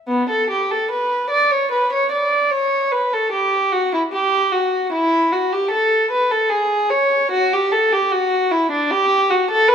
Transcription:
0.08 0.27 B3 medium
0.29 0.48 A4 medium
0.50 0.69 G4 medium
0.71 0.90 A4 medium
0.91 1.29 B4 medium
1.30 1.49 D5 medium
1.51 1.71 C#5 medium
1.71 1.90 B4 medium
1.93 2.11 C#5 medium
2.11 2.50 D5 medium
2.51 2.91 C#5 medium
2.91 3.11 B4 medium
3.13 3.32 A4 medium
3.32 3.71 G4 medium
3.72 3.92 F#4 medium
3.94 4.01 E4 medium
4.12 4.51 G4 medium
4.52 4.91 F#4 medium
4.92 5.31 E4 medium
5.32 5.51 F#4 medium
5.52 5.71 G4 medium
5.71 6.09 A4 medium
6.11 6.30 B4 medium
6.31 6.50 A4 medium
6.50 6.90 G#4 medium
6.90 7.31 C#5 medium
7.31 7.51 F#4 medium
7.53 7.73 G4 medium
7.72 7.92 A4 medium
7.92 8.12 G4 medium
8.12 8.52 F#4 medium
8.51 8.71 E4 medium
8.71 8.91 D4 medium
8.91 9.30 G4 medium
9.30 9.49 F#4 medium
9.51 9.69 A4 medium
9.68 9.75 B4 medium

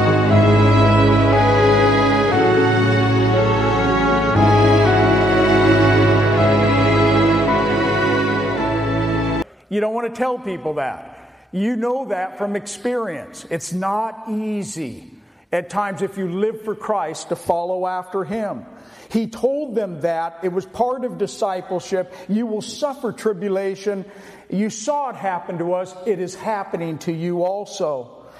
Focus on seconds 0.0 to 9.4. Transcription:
0.00 2.32 G#1 medium
0.00 0.26 G#2 medium
0.00 0.30 G#2 medium
0.00 0.07 D#3 medium
0.00 0.26 D#3 medium
0.00 2.32 G#3 medium
0.00 0.31 C4 medium
0.00 0.33 C4 medium
0.00 0.35 C4 medium
0.00 0.27 D#4 medium
0.00 0.33 D#4 medium
0.00 0.35 D#4 medium
0.00 0.31 F#4 loud
0.00 0.31 F#4 medium
0.00 0.31 F#4 loud
0.00 0.35 C5 medium
0.00 0.33 D#5 medium
0.00 0.35 D#5 medium
0.00 0.27 F#5 loud
0.00 0.31 F#5 medium
0.00 0.33 G#5 loud
0.00 1.55 G#5 medium
0.06 0.31 D#3 medium
0.06 0.81 G#4 medium
0.30 2.36 G#2 medium
0.30 2.29 G#2 medium
0.30 4.32 C#3 medium
0.30 2.30 C#4 medium
0.30 4.19 C#4 medium
0.30 2.27 E4 medium
0.30 1.34 E4 medium
0.30 0.82 G#4 medium
0.30 1.28 E5 loud
0.30 1.33 E5 medium
0.57 0.98 G#3 medium
0.57 2.56 C#4 medium
0.82 1.23 C#4 medium
0.82 1.31 G#4 medium
0.82 2.32 B4 medium
1.06 1.48 G#4 medium
1.06 1.80 C#5 medium
1.32 2.05 G#4 medium
1.32 2.34 G#4 loud
1.32 2.32 G#4 medium
1.32 1.72 C#5 medium
1.32 2.28 G#5 loud
1.32 2.31 G#5 loud
1.56 1.98 G#4 medium
1.56 2.35 G#5 medium
1.81 2.22 C#4 medium
1.81 3.07 C#5 medium
2.07 2.32 G#3 medium
2.07 2.36 G#4 medium
2.31 4.32 A1 medium
2.31 4.39 A2 medium
2.31 4.33 A2 medium
2.31 4.32 F#3 medium
2.31 4.19 F#3 medium
2.31 4.35 C#4 medium
2.31 3.05 F#4 loud
2.31 3.06 F#4 medium
2.31 2.82 A4 medium
2.31 3.29 F#5 loud
2.31 3.33 F#5 medium
2.57 2.97 A3 soft
2.57 4.61 C#4 medium
2.82 3.23 C#4 medium
2.82 3.32 F#4 medium
2.82 3.34 F#4 medium
3.07 3.49 F#4 medium
3.07 3.85 C#5 medium
3.33 4.38 C#4 medium
3.33 4.37 C#4 medium
3.33 4.09 F#4 medium
3.33 3.85 A4 medium
3.33 3.75 C#5 medium
3.33 4.36 C#5 medium
3.58 4.00 F#4 medium
3.58 4.40 F#5 medium
3.85 4.26 C#4 medium
3.85 4.35 C#4 medium
3.85 5.10 C#5 medium
4.11 4.36 A3 medium
4.11 4.40 F#4 medium
4.34 8.58 G#1 medium
4.34 6.32 G#2 medium
4.34 5.82 G#2 medium
4.34 8.26 G#2 medium
4.34 8.54 C#3 medium
4.34 8.57 E3 medium
4.34 8.54 C#4 medium
4.34 6.33 E4 medium
4.34 8.54 E4 medium
4.34 4.87 G#4 medium
4.34 4.82 G#5 loud
4.34 4.85 G#5 loud
4.61 5.01 G#3 medium
4.61 6.63 C#4 medium
4.85 5.26 C#4 medium
4.85 6.37 F#4 loud
4.85 6.39 F#4 loud
4.85 6.37 F#5 medium
4.85 6.33 F#5 loud
5.11 5.51 E4 medium
5.11 5.85 C#5 medium
5.35 5.76 C#5 medium
5.61 6.01 E4 medium
5.86 6.27 C#4 medium
5.86 7.19 C#5 medium
6.13 6.53 G#3 medium
6.37 8.55 G#2 medium
6.37 8.63 G#3 medium
6.37 7.47 E4 medium
6.37 7.46 E4 medium
6.37 7.47 G#4 medium
6.37 7.47 E5 medium
6.37 7.43 E5 medium
6.64 8.86 C#4 medium
6.64 7.08 C#4 medium
6.91 7.36 G#3 medium
7.20 7.65 E4 medium
7.20 8.03 C#5 medium
7.47 8.55 F#4 medium
7.47 8.59 B4 medium
7.47 8.59 B4 loud
7.47 7.93 C#5 medium
7.47 8.58 B5 medium
7.47 8.54 B5 loud
7.76 8.20 E4 soft
8.03 8.47 C#4 soft
8.03 9.40 C#5 medium
8.31 8.58 G#3 soft
8.56 9.42 A1 medium
8.56 9.42 A2 medium
8.56 9.42 C#3 medium
8.56 9.42 E3 medium
8.56 9.42 C#4 soft
8.56 9.42 C#4 medium
8.56 9.42 E4 soft
8.56 9.42 E4 medium
8.56 9.42 A4 medium
8.56 9.42 A5 medium
8.84 9.28 E3 soft
8.84 9.42 C#4 soft
9.13 9.42 C#4 soft

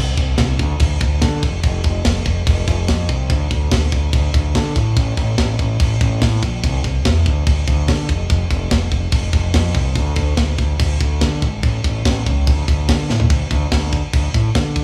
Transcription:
0.00 0.16 C2 medium
0.17 0.37 C2 loud
0.17 kick medium
0.17 crash medium
0.38 0.58 C2 loud
0.38 kick loud
0.38 snare loud
0.38 crash medium
0.59 0.79 D2 medium
0.59 kick medium
0.59 crash medium
0.80 1.00 D2 medium
0.80 kick loud
0.80 crash medium
1.00 1.21 D2 medium
1.00 kick loud
1.00 crash medium
1.22 1.42 D3 loud
1.22 kick loud
1.22 snare loud
1.22 crash medium
1.43 1.62 F1 loud
1.43 kick loud
1.43 crash medium
1.63 1.83 F1 loud
1.63 kick loud
1.63 crash medium
1.84 2.04 F1 loud
1.84 kick medium
1.84 crash medium
2.05 2.25 F1 medium
2.05 kick loud
2.05 snare loud
2.05 crash medium
2.25 2.46 F1 medium
2.25 kick medium
2.25 crash medium
2.47 2.66 F1 medium
2.47 kick loud
2.47 crash medium
2.67 2.87 F1 loud
2.67 kick medium
2.67 crash medium
2.88 3.08 F2 loud
2.88 kick loud
2.88 snare loud
2.88 crash medium
3.09 3.29 C2 loud
3.09 kick medium
3.09 crash medium
3.30 3.50 D2 loud
3.30 kick loud
3.30 crash medium
3.51 3.71 D2 medium
3.51 kick medium
3.51 crash medium
3.72 3.91 D2 medium
3.72 kick loud
3.72 snare loud
3.72 crash medium
3.92 4.12 D2 medium
3.92 kick medium
3.92 crash medium
4.13 4.33 D2 medium
4.13 kick loud
4.13 crash medium
4.34 4.54 D2 medium
4.34 kick loud
4.34 crash medium
4.55 4.75 D3 loud
4.55 kick loud
4.55 snare loud
4.55 crash medium
4.76 4.96 A2 loud
4.76 kick medium
4.76 crash medium
4.96 5.16 A1 loud
4.96 kick loud
4.96 crash medium
5.17 5.37 A1 medium
5.17 kick medium
5.17 crash medium
5.38 5.58 A1 medium
5.38 kick loud
5.38 snare loud
5.38 crash medium
5.59 5.79 A1 medium
5.59 kick medium
5.59 crash medium
5.80 6.00 A1 medium
5.80 kick loud
5.80 crash medium
6.01 6.20 A1 medium
6.01 kick loud
6.01 crash medium
6.22 6.42 A2 medium
6.22 kick loud
6.22 snare loud
6.22 crash medium
6.43 6.62 A#1 loud
6.43 kick medium
6.43 crash medium
6.64 6.83 C2 loud
6.64 kick loud
6.64 crash medium
6.84 7.04 C2 medium
6.84 kick medium
6.84 crash medium
7.05 7.25 E2 medium
7.05 kick loud
7.05 snare loud
7.05 crash medium
7.26 7.46 D2 medium
7.26 kick medium
7.26 crash medium
7.47 7.66 D2 medium
7.47 kick loud
7.47 crash medium
7.68 7.87 D2 medium
7.68 kick loud
7.68 crash medium
7.88 8.08 D3 medium
7.88 kick loud
7.88 snare loud
7.88 crash medium
8.09 8.29 F1 loud
8.09 kick medium
8.09 crash medium
8.30 8.50 F1 loud
8.30 kick loud
8.30 crash medium
8.51 8.70 F1 medium
8.51 kick medium
8.51 crash medium
8.71 8.91 F1 medium
8.71 kick loud
8.71 snare loud
8.71 crash medium
8.91 9.11 F1 loud
8.91 kick medium
8.91 crash medium
9.12 9.32 F1 medium
9.12 kick loud
9.12 crash medium
9.33 9.53 F1 loud
9.33 kick loud
9.33 crash medium
9.54 9.74 F2 medium
9.54 kick loud
9.54 snare loud
9.54 crash loud
9.74 9.95 C2 loud
9.74 kick medium
9.74 crash medium
9.95 10.16 D2 loud
9.95 kick loud
9.95 crash medium
10.16 10.37 D2 loud
10.16 kick medium
10.16 crash medium
10.37 10.57 D2 medium
10.37 kick loud
10.37 snare loud
10.37 crash medium
10.58 10.79 D2 medium
10.58 kick medium
10.58 crash medium
10.80 11.00 D2 medium
10.80 kick loud
10.80 crash loud
11.00 11.20 D2 medium
11.00 kick medium
11.00 crash medium
11.21 11.41 D3 medium
11.21 kick loud
11.21 snare loud
11.21 crash medium
11.42 11.62 G#1 loud
11.42 kick medium
11.42 crash medium
11.63 11.83 A1 loud
11.63 kick loud
11.63 crash medium
11.84 12.04 A1 medium
11.84 kick medium
11.84 crash medium
12.05 12.25 A1 medium
12.05 kick loud
12.05 snare loud
12.05 crash medium
12.26 12.46 C#2 loud
12.26 kick medium
12.26 crash medium
12.47 12.67 D2 medium
12.47 kick loud
12.47 crash medium
12.68 12.87 D2 loud
12.68 kick loud
12.68 crash medium
12.89 13.08 D3 medium
12.89 kick loud
12.89 snare loud
12.89 crash loud
13.10 13.29 A2 medium
13.10 snare medium
13.20 floor tom medium
13.30 13.44 D2 medium
13.30 kick loud
13.30 crash medium
13.51 13.65 D2 loud
13.51 kick medium
13.51 crash medium
13.72 14.00 D2 medium
13.72 kick loud
13.72 snare loud
13.72 crash medium
13.93 kick medium
13.93 crash medium
14.13 14.28 D2 medium
14.13 kick loud
14.13 crash medium
14.34 14.49 A2 medium
14.34 kick loud
14.34 crash medium
14.55 14.84 D3 medium
14.55 kick loud
14.55 snare loud
14.55 crash medium
14.76 kick medium
14.76 crash medium

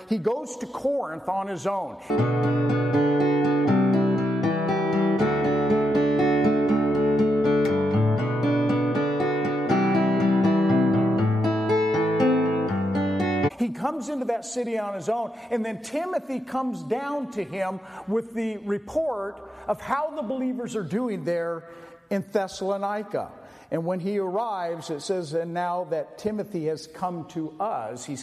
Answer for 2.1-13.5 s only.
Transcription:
2.10 2.92 D3 medium
2.18 2.93 B2 medium
2.18 2.68 B3 medium
2.43 2.92 D4 medium
2.69 3.43 B3 medium
2.93 3.69 D3 medium
2.93 3.66 D4 soft
3.20 3.67 F#4 soft
3.44 3.66 B3 soft
3.67 4.43 C3 medium
3.67 4.17 G3 soft
3.93 4.42 E4 soft
4.18 4.91 G3 soft
4.43 5.16 E3 medium
4.43 5.16 E4 soft
4.68 5.16 G4 soft
4.93 5.18 G3 medium
5.18 6.67 D2 medium
5.18 5.94 D3 medium
5.18 5.70 A3 medium
5.18 5.44 D4 medium
5.18 6.18 F#4 medium
5.44 5.94 D4 medium
5.70 6.43 A3 soft
5.94 7.43 D3 medium
5.94 6.94 D4 medium
6.19 7.72 F#4 medium
6.44 6.66 A3 medium
6.68 7.68 D2 medium
6.68 7.18 A3 medium
6.95 7.45 D4 soft
7.19 8.16 A3 medium
7.44 8.93 D3 medium
7.44 8.17 D4 soft
7.69 7.94 G2 medium
7.93 8.17 A2 medium
8.18 8.94 B2 medium
8.18 8.68 B3 medium
8.43 8.94 D4 medium
8.69 9.43 B3 medium
8.95 9.69 D3 medium
8.95 9.67 D4 medium
9.20 9.67 F#4 medium
9.45 9.66 B3 medium
9.69 10.44 C3 medium
9.69 10.42 E3 medium
9.69 10.19 G3 medium
9.69 9.93 E4 medium
9.69 11.17 G4 medium
9.95 10.43 E4 soft
10.20 11.19 G3 medium
10.44 11.16 E3 medium
10.44 11.16 E4 medium
10.69 10.93 C3 medium
10.93 11.18 B2 medium
11.18 12.68 A2 medium
11.44 12.66 E4 medium
11.69 12.66 A4 medium
11.94 12.66 E3 medium
12.20 12.66 C4 medium
12.68 13.50 G2 medium
12.95 13.50 D4 medium
13.20 13.50 F#4 medium
13.43 13.50 D3 medium

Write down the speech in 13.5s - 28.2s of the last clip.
He comes into that city on his own. And then Timothy comes down to him with the report of how the believers are doing there in Thessalonica. And when he arrives, it says, and now that Timothy has come to us, he's